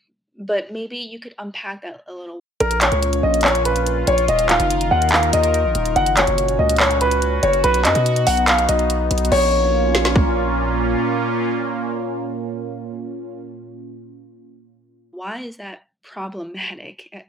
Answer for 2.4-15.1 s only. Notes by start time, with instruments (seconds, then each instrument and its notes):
2.60 808-style bass A#1, analog synth pad A#2 C#4 F4, grand piano A#4, closed hi-hat
2.71 closed hi-hat
2.81 grand piano C#5, clap, closed hi-hat
2.92 808-style bass C#2, closed hi-hat
3.02 closed hi-hat
3.13 closed hi-hat
3.23 808-style bass A#1, grand piano D#5
3.34 closed hi-hat
3.41 grand piano C#5, clap, closed hi-hat
3.48 closed hi-hat
3.55 closed hi-hat
3.65 grand piano B4, closed hi-hat
3.76 closed hi-hat
3.86 closed hi-hat
4.07 808-style bass A#1, grand piano C#5, closed hi-hat
4.18 closed hi-hat
4.28 808-style bass D#1, analog synth pad D#3 D#4 A#4, grand piano D#5, closed hi-hat
4.39 closed hi-hat
4.49 grand piano F5, clap, closed hi-hat
4.60 808-style bass F#1, closed hi-hat
4.70 closed hi-hat
4.81 closed hi-hat
4.91 808-style bass D#2, grand piano F#5
5.02 closed hi-hat
5.09 grand piano F5, clap, closed hi-hat
5.16 closed hi-hat
5.23 closed hi-hat
5.33 808-style bass D#2, grand piano D#5, closed hi-hat
5.43 closed hi-hat
5.54 closed hi-hat
5.65 808-style bass A#1
5.75 808-style bass D#1, closed hi-hat
5.85 closed hi-hat
5.96 808-style bass F#1, analog synth pad A#2 C#4 F#4, grand piano F#5, closed hi-hat
6.06 closed hi-hat
6.17 grand piano C#5, clap, closed hi-hat
6.27 808-style bass F#1, closed hi-hat
6.38 closed hi-hat
6.48 closed hi-hat
6.59 808-style bass C#2, grand piano D#5
6.69 closed hi-hat
6.76 grand piano C#5, clap, closed hi-hat
6.83 closed hi-hat
6.91 closed hi-hat
7.01 grand piano B4, closed hi-hat
7.11 closed hi-hat
7.22 closed hi-hat
7.43 808-style bass F#1, grand piano C#5, closed hi-hat
7.53 closed hi-hat
7.64 808-style bass B1, analog synth pad B3 D#4, grand piano B4, closed hi-hat
7.74 closed hi-hat
7.85 808-style bass F#2, grand piano D#5, clap, closed hi-hat
7.95 808-style bass B2, closed hi-hat
8.06 closed hi-hat
8.16 closed hi-hat
8.27 808-style bass B1, grand piano F#5, open hi-hat
8.37 closed hi-hat
8.48 grand piano F5, clap, closed hi-hat
8.58 closed hi-hat
8.69 808-style bass B1, grand piano D#5, closed hi-hat
8.79 closed hi-hat
8.90 closed hi-hat
9.11 808-style bass B1, closed hi-hat
9.18 closed hi-hat
9.25 closed hi-hat
9.32 808-style bass A#1, analog synth pad A#2 A#3 C#4 F4, grand piano C#5, crash
9.95 snare
10.05 snare
10.16 kick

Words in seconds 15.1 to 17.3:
Why is that problematic